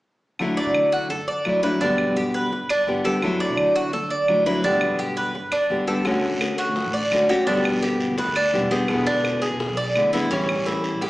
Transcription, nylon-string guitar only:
0.39 D3 F#3 A3 D4 E4
1.10 muted nylon-string guitar stroke
1.45 F#3 A3 D4 E4
1.63 F#3 A3 D4 E4
1.80 B2 D3 G3 B3 G4
2.52 muted nylon-string guitar stroke
2.87 D3 G3 B3 G4
3.04 D3 G3 B3 G4
3.22 D3 F#3 A3 D4 E4
3.93 muted nylon-string guitar stroke
4.28 F#3 A3 D4 E4
4.46 F#3 A3 D4 E4
4.63 B2 D3 G3 B3 G4
5.34 muted nylon-string guitar stroke
5.69 D3 G3 B3 G4
5.87 D3 G3 B3 G4
6.04 D3 A3 C#4 F#4
6.76 muted nylon-string guitar stroke
7.12 D3 A3 C#4 F#4
7.29 A3 C#4 F#4
7.47 B2 D3 G3 B3 G4
8.18 muted nylon-string guitar stroke
8.53 D3 G3 B3 G4
8.71 D3 G3 B3 G4
8.88 B2 D3 G#3 B3 E4
9.60 muted nylon-string guitar stroke
9.96 D3 G#3 B3 E4
10.13 D3 G#3 B3 E4
10.31 E3 G3 C#4 E4
11.02 muted nylon-string guitar stroke

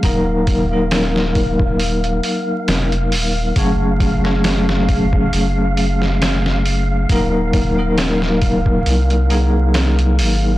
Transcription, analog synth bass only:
0.03 D#1
2.68 F1
3.13 D#1
3.56 F#1
5.34 F#1
7.10 D#1
8.87 C2
10.19 G#1

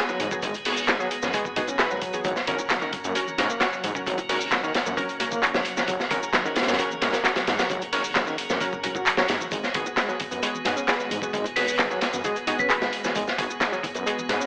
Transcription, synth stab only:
Already playing: B3 F#4 B4
0.32 B3 F#4 G#4
0.66 B3 F#4 G#4
1.00 B3 F#4 G#4
1.34 B3 F#4 G#4
1.56 B3 F#4 G#4
1.79 B3 F#4 B4
2.13 B3 F#4 G#4
2.47 C#4 F#4 A#4
2.81 C#4 F#4 A#4
3.15 C#4 F#4 A#4
3.38 C#4 F#4 A#4
3.61 C#4 F#4 C#5
3.95 C#4 F#4 A#4
4.29 C#4 F#4 A#4
4.64 C#4 F#4 A#4
4.97 C#4 F#4 A#4
5.20 C#4 F#4 A#4
5.43 C#4 F#4 C#5
5.77 C#4 F#4 A#4
6.10 C#4 F#4 A#4
6.45 C#4 F#4 A#4
6.79 C#4 F#4 A#4
7.02 C#4 F#4 A#4
7.25 C#4 F#4 C#5
7.59 C#4 F#4 A#4
7.92 C#4 F#4 A#4
8.27 C#4 F#4 A#4
8.61 C#4 F#4 A#4
8.83 C#4 F#4 A#4
9.18 C#4 F#4 A#4
9.75 B3 F#4 G#4
10.09 B3 F#4 G#4
10.43 B3 F#4 G#4
10.66 B3 F#4 G#4
10.88 B3 F#4 B4
11.23 B3 F#4 G#4
11.56 B3 F#4 G#4
11.91 B3 F#4 G#4
12.24 B3 F#4 G#4
12.48 B3 F#4 G#4
12.70 B3 F#4 B4
13.04 B3 F#4 G#4
13.38 B3 F#4 G#4
13.72 B3 F#4 G#4
14.06 B3 F#4 G#4
14.29 B3 F#4 G#4

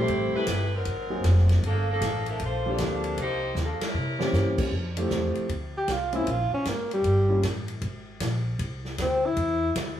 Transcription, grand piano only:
Already playing: G3 A3 C4 E4 G4
1.10 F#3 A#3 C4 D#4 G#4
2.66 F3 A#3 C4 D4 G4
4.19 E3 A#3 C4 C#4 G4
4.97 F3 A3 C4 E4 G4
6.13 G#3 A#3 C4 C#4 F4
7.29 G3 A#3 C#4 D#4 F4

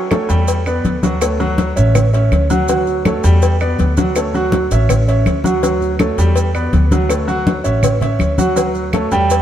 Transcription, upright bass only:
0.30 E2
0.85 D2
1.77 A1
2.32 D2
3.24 E2
3.80 D2
4.71 A1
5.26 D2
6.18 E2
6.73 D2
7.65 A1
8.20 D2
9.12 E2

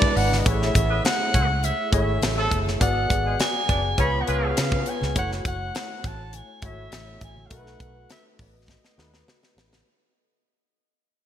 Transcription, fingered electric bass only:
0.16 G#1
0.46 A1
0.75 A1
1.34 C#2
1.93 G#1
2.23 A1
2.52 F#1
2.81 G#1
3.11 G#1
3.69 F#1
3.98 C#2
4.28 C#2
4.58 C#3
5.02 C#2
5.16 F#1
5.45 F#1
6.04 A1
6.63 G#1
6.92 A1
7.21 A1
7.51 B1
7.80 B1
8.39 A1
8.98 D#2
9.57 A1

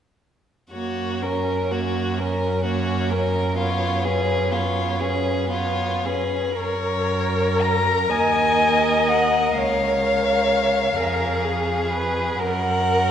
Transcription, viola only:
0.72 A#3
1.23 C#4
1.72 A#3
2.20 C#4
2.66 A#3
3.13 C#4
3.58 B3
4.05 C#4
4.51 B3
5.01 C#4
5.51 B3
6.06 C#4
6.59 A#4
8.10 D#5
9.58 C#5
10.98 A#4
11.45 G#4
11.92 B4
12.40 A#4

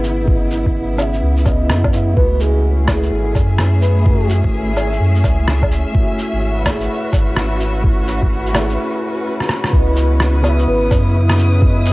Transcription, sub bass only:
Already playing: G#1
0.66 G#1
1.22 C#2
1.69 F#2
2.17 C#2
3.11 G#1
3.35 F#2
4.45 G#1
5.00 F#2
5.24 C#2
6.33 G#1
7.13 G#1
8.23 G#1
9.73 C#2
10.67 G#1
10.91 F#2

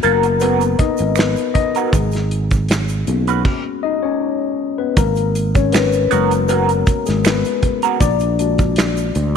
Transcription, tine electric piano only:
Already playing: A#3 B3 F#4
0.03 A#3 A#4
0.40 B3 B4
0.79 D#4 D#5
1.17 B3 B4
1.54 D#4 D#5
1.93 G#3 G#4
3.07 A#3 B3 C#4 F#4
3.83 D#4 D#5
4.03 C#4 C#5
4.78 B3 B4
4.97 A#3 A#4
5.55 C#4 C#5
5.73 B3 B4
6.11 G#3 B3 F#4
6.48 A#3 A#4
7.06 G#3 G#4
7.25 B3 B4
8.00 D4 D5
8.39 G#3 D4 F#4

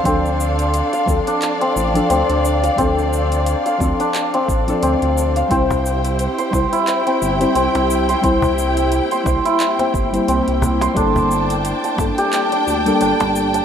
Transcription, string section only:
Already playing: D4 A4 F5
0.05 D5
5.50 E4 G4 C5 G5
8.23 A#3
10.96 D4 G5 A5

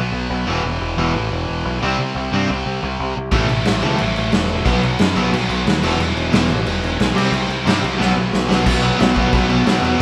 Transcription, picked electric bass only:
Already playing: B1
0.12 B1
0.30 B1
0.46 E1
0.63 E1
0.80 E1
0.97 E1
1.15 A1
1.31 E1
1.49 E1
1.65 B1
1.83 C2
1.99 C2
2.15 C2
2.33 G2
2.50 C2
2.66 C2
2.83 C2
3.00 C2
3.17 C2
3.32 A1
3.50 A1
3.68 A1
3.84 C#2
4.01 A1
4.17 A1
4.34 E1
4.66 B1
4.83 B1
5.00 F#2
5.16 B1
5.33 B1
5.49 B1
5.66 D#2
5.82 E1
5.98 E1
6.15 E1
6.33 E1
6.51 A1
6.66 E1
6.83 E1
7.00 B1
7.15 C2
7.31 C2
7.49 C2
7.66 G2
7.83 C2
8.00 B1
8.17 B1
8.33 B1
8.50 B1
8.66 B1
9.00 B1
9.33 B1
9.49 B1
9.66 B1
9.82 E2

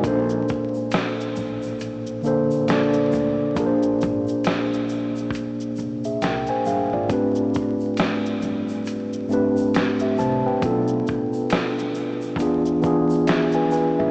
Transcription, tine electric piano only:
0.02 A#2 A#3 D4
0.06 A4 C5
2.22 D3 A#3 D4
2.26 A4 C5
2.66 A#2 A#3 D4
2.70 A4 D5
3.55 A#2 A#3 D4 G#4
3.60 A#4
3.66 C5
6.05 G#4 E5
6.22 A#4 G5
6.49 C5 G#5
6.66 G#4 F5
6.93 F4 D5
7.07 A2 A3 C4 D4
7.12 G4 B4
9.28 A2 A3 C4 D4
9.32 G4 B4
10.02 G4 E5
10.19 C5 A5
10.46 B4 G5
10.60 B2 B3 C#4
10.64 F4 A4
10.69 D4
12.37 E3 B3 D4 F4
12.42 G#4
12.81 E3 B3 D4
12.85 F4 G#4
13.27 G#4 E5
13.55 B4 G#5
13.72 B4 G#5
13.99 G#4 E5

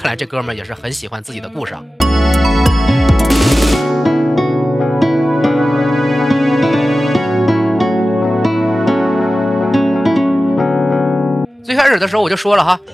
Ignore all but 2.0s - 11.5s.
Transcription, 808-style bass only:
Already playing: C#2
2.44 G1
2.55 C#2
2.66 A1
2.87 C#3
2.98 A1
3.09 A1
3.41 C#3
3.52 A1

